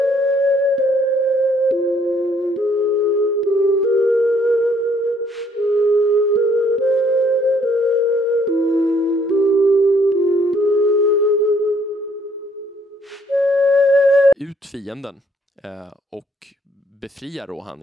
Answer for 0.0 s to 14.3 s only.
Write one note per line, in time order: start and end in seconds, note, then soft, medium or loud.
0.00 0.81 C#5 soft
0.79 1.74 C5 soft
1.72 2.59 F4 soft
2.57 3.43 G#4 soft
3.44 3.86 G4 soft
3.84 5.13 A#4 soft
5.56 6.38 G#4 soft
6.37 6.79 A#4 soft
6.79 7.66 C5 soft
7.64 8.50 A#4 soft
8.48 9.32 E4 medium
9.31 10.12 G4 soft
10.13 10.56 F4 soft
10.54 11.73 G#4 medium
13.30 14.33 C#5 medium